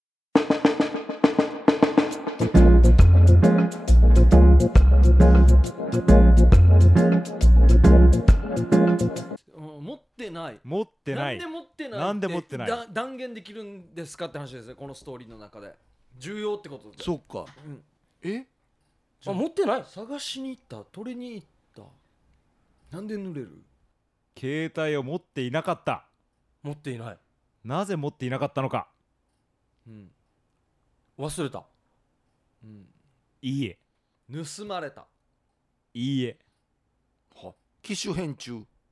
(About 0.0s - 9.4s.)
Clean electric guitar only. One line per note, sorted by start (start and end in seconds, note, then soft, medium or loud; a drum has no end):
2.54 2.75 F3 medium
2.54 2.76 G#3 medium
2.54 2.76 C#4 medium
2.54 2.76 F4 medium
3.43 3.63 F3 medium
3.43 3.64 G#3 medium
3.43 3.64 C#4 medium
3.43 3.64 F4 medium
4.32 4.52 F3 medium
4.32 4.52 G#3 medium
4.32 4.53 C#4 medium
4.32 4.53 F4 medium
5.20 5.40 F3 medium
5.20 5.40 G#3 medium
5.20 5.41 C#4 medium
5.20 5.41 F4 medium
6.08 6.29 F3 medium
6.08 6.29 G#3 medium
6.08 6.29 C#4 medium
6.08 6.29 F4 medium
6.96 7.16 F3 medium
6.96 7.17 G#3 medium
6.96 7.17 C#4 loud
6.96 7.17 F4 medium
7.84 8.05 F3 medium
7.84 8.05 G#3 medium
7.84 8.05 C#4 medium
7.84 8.05 F4 loud
8.12 muted clean electric guitar stroke soft
8.72 8.93 F3 medium
8.72 8.93 G#3 medium
8.72 8.93 C#4 medium
8.72 8.93 F4 loud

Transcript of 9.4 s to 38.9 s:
うん、持ってない。持ってない。んで持ってない？なんで持ってない？だ断言できるんですかって話ですねこのストーリーの中で。重要ってことで。そっか。うん、え？あ持ってない。探しに行った。取りに行った。なんで濡れる？携帯を持っていなかった持っていない。なぜ持っていなかったのか。うん。忘れた。うん。いいえ。盗まれた。いいえ。は機種変中。